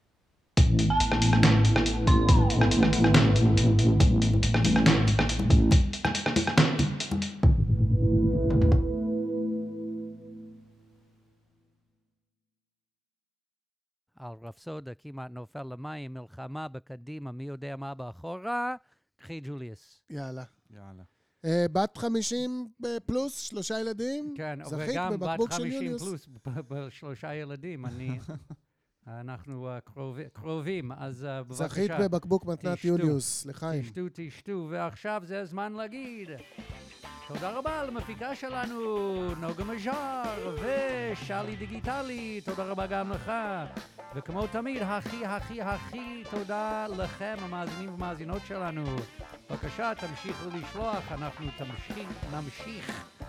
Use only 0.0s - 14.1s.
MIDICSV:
0, 0, Header, 1, 5, 480
1, 0, Start_track
1, 0, Tempo, 428571
1, 643, Time_signature, 4, 2, 24, 8
1, 15760, End_track
2, 0, Start_track
2, 0, Title_t, "Synth bell"
2, 0, Program_c, 0, 98
2, 1010, Note_on_c, 0, 81, 84
2, 1363, Note_off_c, 0, 81, 0
2, 2323, Note_on_c, 0, 84, 92
2, 2688, Note_off_c, 0, 84, 0
2, 15760, End_track
3, 0, Start_track
3, 0, Title_t, "Analog synth pad"
3, 0, Program_c, 1, 89
3, 639, Note_on_c, 1, 57, 86
3, 640, Note_on_c, 1, 59, 98
3, 640, Note_on_c, 1, 64, 79
3, 6356, Note_off_c, 1, 57, 0
3, 6357, Note_off_c, 1, 59, 0
3, 6357, Note_off_c, 1, 64, 0
3, 8321, Note_on_c, 1, 57, 85
3, 8325, Note_on_c, 1, 64, 82
3, 8325, Note_on_c, 1, 71, 95
3, 13013, Note_off_c, 1, 57, 0
3, 13015, Note_off_c, 1, 64, 0
3, 13015, Note_off_c, 1, 71, 0
3, 15760, End_track
4, 0, Start_track
4, 0, Title_t, "Wobble bass"
4, 0, Program_c, 2, 39
4, 642, Note_on_c, 2, 33, 95
4, 1104, Note_off_c, 2, 33, 0
4, 1121, Note_on_c, 2, 33, 97
4, 2544, Note_off_c, 2, 33, 0
4, 2562, Note_on_c, 2, 33, 101
4, 3984, Note_off_c, 2, 33, 0
4, 4000, Note_on_c, 2, 33, 94
4, 4463, Note_off_c, 2, 33, 0
4, 4481, Note_on_c, 2, 33, 95
4, 4943, Note_off_c, 2, 33, 0
4, 4963, Note_on_c, 2, 33, 100
4, 6384, Note_off_c, 2, 33, 0
4, 8324, Note_on_c, 2, 33, 98
4, 9718, Note_off_c, 2, 33, 0
4, 15760, End_track
5, 0, Start_track
5, 0, Title_t, "Drums"
5, 641, Note_on_c, 9, 42, 84
5, 642, Note_on_c, 9, 36, 115
5, 753, Note_off_c, 9, 42, 0
5, 754, Note_off_c, 9, 36, 0
5, 883, Note_on_c, 9, 42, 57
5, 995, Note_off_c, 9, 42, 0
5, 1123, Note_on_c, 9, 42, 81
5, 1235, Note_off_c, 9, 42, 0
5, 1249, Note_on_c, 9, 37, 53
5, 1361, Note_off_c, 9, 37, 0
5, 1364, Note_on_c, 9, 46, 96
5, 1476, Note_off_c, 9, 46, 0
5, 1489, Note_on_c, 9, 37, 50
5, 1601, Note_off_c, 9, 37, 0
5, 1604, Note_on_c, 9, 38, 115
5, 1604, Note_on_c, 9, 42, 84
5, 1716, Note_off_c, 9, 38, 0
5, 1716, Note_off_c, 9, 42, 0
5, 1844, Note_on_c, 9, 42, 62
5, 1956, Note_off_c, 9, 42, 0
5, 1970, Note_on_c, 9, 37, 75
5, 2082, Note_off_c, 9, 37, 0
5, 2083, Note_on_c, 9, 42, 83
5, 2195, Note_off_c, 9, 42, 0
5, 2322, Note_on_c, 9, 36, 105
5, 2322, Note_on_c, 9, 42, 56
5, 2434, Note_off_c, 9, 36, 0
5, 2434, Note_off_c, 9, 42, 0
5, 2561, Note_on_c, 9, 42, 85
5, 2562, Note_on_c, 9, 36, 123
5, 2673, Note_off_c, 9, 42, 0
5, 2674, Note_off_c, 9, 36, 0
5, 2801, Note_on_c, 9, 42, 58
5, 2913, Note_off_c, 9, 42, 0
5, 2928, Note_on_c, 9, 37, 58
5, 3040, Note_off_c, 9, 37, 0
5, 3040, Note_on_c, 9, 42, 83
5, 3152, Note_off_c, 9, 42, 0
5, 3166, Note_on_c, 9, 37, 52
5, 3278, Note_off_c, 9, 37, 0
5, 3280, Note_on_c, 9, 46, 92
5, 3392, Note_off_c, 9, 46, 0
5, 3408, Note_on_c, 9, 37, 49
5, 3520, Note_off_c, 9, 37, 0
5, 3521, Note_on_c, 9, 38, 126
5, 3521, Note_on_c, 9, 42, 86
5, 3633, Note_off_c, 9, 38, 0
5, 3633, Note_off_c, 9, 42, 0
5, 3761, Note_on_c, 9, 42, 66
5, 3873, Note_off_c, 9, 42, 0
5, 4003, Note_on_c, 9, 42, 83
5, 4115, Note_off_c, 9, 42, 0
5, 4242, Note_on_c, 9, 42, 55
5, 4354, Note_off_c, 9, 42, 0
5, 4481, Note_on_c, 9, 36, 120
5, 4484, Note_on_c, 9, 42, 80
5, 4488, Note_on_c, 9, 63, 88
5, 4593, Note_off_c, 9, 36, 0
5, 4596, Note_off_c, 9, 42, 0
5, 4600, Note_off_c, 9, 63, 0
5, 4724, Note_on_c, 9, 42, 58
5, 4836, Note_off_c, 9, 42, 0
5, 4856, Note_on_c, 9, 63, 69
5, 4960, Note_on_c, 9, 42, 84
5, 4968, Note_off_c, 9, 63, 0
5, 5072, Note_off_c, 9, 42, 0
5, 5088, Note_on_c, 9, 37, 56
5, 5200, Note_off_c, 9, 37, 0
5, 5203, Note_on_c, 9, 46, 92
5, 5207, Note_on_c, 9, 63, 99
5, 5315, Note_off_c, 9, 46, 0
5, 5319, Note_off_c, 9, 63, 0
5, 5330, Note_on_c, 9, 37, 50
5, 5442, Note_off_c, 9, 37, 0
5, 5445, Note_on_c, 9, 38, 127
5, 5445, Note_on_c, 9, 42, 82
5, 5557, Note_off_c, 9, 38, 0
5, 5557, Note_off_c, 9, 42, 0
5, 5683, Note_on_c, 9, 63, 70
5, 5686, Note_on_c, 9, 42, 64
5, 5795, Note_off_c, 9, 63, 0
5, 5798, Note_off_c, 9, 42, 0
5, 5811, Note_on_c, 9, 37, 75
5, 5923, Note_off_c, 9, 37, 0
5, 5927, Note_on_c, 9, 42, 81
5, 6039, Note_off_c, 9, 42, 0
5, 6040, Note_on_c, 9, 63, 89
5, 6152, Note_off_c, 9, 63, 0
5, 6162, Note_on_c, 9, 36, 113
5, 6165, Note_on_c, 9, 42, 53
5, 6274, Note_off_c, 9, 36, 0
5, 6277, Note_off_c, 9, 42, 0
5, 6394, Note_on_c, 9, 63, 93
5, 6402, Note_on_c, 9, 36, 123
5, 6405, Note_on_c, 9, 42, 82
5, 6506, Note_off_c, 9, 63, 0
5, 6514, Note_off_c, 9, 36, 0
5, 6517, Note_off_c, 9, 42, 0
5, 6645, Note_on_c, 9, 42, 55
5, 6757, Note_off_c, 9, 42, 0
5, 6771, Note_on_c, 9, 37, 61
5, 6778, Note_on_c, 9, 63, 69
5, 6883, Note_off_c, 9, 37, 0
5, 6886, Note_on_c, 9, 42, 79
5, 6890, Note_off_c, 9, 63, 0
5, 6998, Note_off_c, 9, 42, 0
5, 7012, Note_on_c, 9, 37, 57
5, 7124, Note_off_c, 9, 37, 0
5, 7125, Note_on_c, 9, 46, 94
5, 7125, Note_on_c, 9, 63, 104
5, 7237, Note_off_c, 9, 46, 0
5, 7237, Note_off_c, 9, 63, 0
5, 7250, Note_on_c, 9, 37, 50
5, 7362, Note_off_c, 9, 37, 0
5, 7364, Note_on_c, 9, 38, 127
5, 7364, Note_on_c, 9, 42, 77
5, 7476, Note_off_c, 9, 38, 0
5, 7476, Note_off_c, 9, 42, 0
5, 7604, Note_on_c, 9, 63, 70
5, 7605, Note_on_c, 9, 64, 84
5, 7606, Note_on_c, 9, 42, 58
5, 7716, Note_off_c, 9, 63, 0
5, 7717, Note_off_c, 9, 64, 0
5, 7718, Note_off_c, 9, 42, 0
5, 7843, Note_on_c, 9, 42, 77
5, 7955, Note_off_c, 9, 42, 0
5, 7968, Note_on_c, 9, 63, 94
5, 8080, Note_off_c, 9, 63, 0
5, 8085, Note_on_c, 9, 42, 52
5, 8197, Note_off_c, 9, 42, 0
5, 8324, Note_on_c, 9, 36, 115
5, 8436, Note_off_c, 9, 36, 0
5, 9525, Note_on_c, 9, 47, 61
5, 9637, Note_off_c, 9, 47, 0
5, 9650, Note_on_c, 9, 43, 76
5, 9762, Note_off_c, 9, 43, 0
5, 9764, Note_on_c, 9, 36, 89
5, 9876, Note_off_c, 9, 36, 0
5, 15760, End_track
0, 0, End_of_file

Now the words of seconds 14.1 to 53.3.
על רפסודה כמעט נופל למים, מלחמה בקדימה, מי יודע מה באחורה? קחי ג'וליאס. יאללה. יאללה. אה, בת 50 פלוס, שלושה ילדים. כן, וגם בת בבקבוק של 50 יוליוס. פלוס, בשלושה ילדים. אני... אנחנו קרובי- קרובים, אז אה, בבקשה. זכית בבקבוק מתנת. יוליוס, לחיים. תשתו, תשתו, ועכשיו זה הזמן להגיד תודה רבה למפיקה שלנו, נוגה מז'אר ושלי דיגיטלי, תודה רבה גם לך. וכמו תמיד, הכי הכי הכי תודה לכם, המאזינים והמאזינות שלנו. בבקשה, תמשיכו לשלוח, אנחנו תמשיך, נמשיך